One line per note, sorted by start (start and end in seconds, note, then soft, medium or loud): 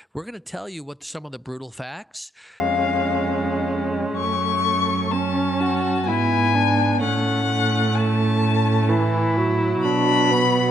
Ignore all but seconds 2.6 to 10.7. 2.60 4.13 F2 medium
2.60 4.18 G#3 medium
2.60 5.12 C#4 soft
2.60 3.68 F5 medium
4.16 6.09 F#2 medium
4.16 5.14 A3 soft
4.16 5.13 C#6 medium
5.11 5.62 C#4 medium
5.11 6.07 C#4 soft
5.11 6.07 A5 medium
5.60 6.09 F#4 medium
6.06 7.03 G#2 soft
6.06 7.03 B3 soft
6.06 6.56 E4 medium
6.06 7.01 G#5 medium
6.55 7.01 D4 medium
7.01 9.83 A2 medium
7.01 7.48 A3 soft
7.01 7.94 C#4 soft
7.01 7.96 F#5 medium
7.48 8.90 A3 medium
7.95 8.91 C#4 soft
7.95 9.36 A5 medium
8.89 9.38 E3 medium
8.89 9.86 E4 medium
9.36 10.70 F#3 medium
9.82 10.70 B2 medium
9.82 10.32 D4 medium
9.82 10.70 B5 medium
10.31 10.70 B3 medium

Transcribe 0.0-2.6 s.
We're going to tell you what some of the brutal facts.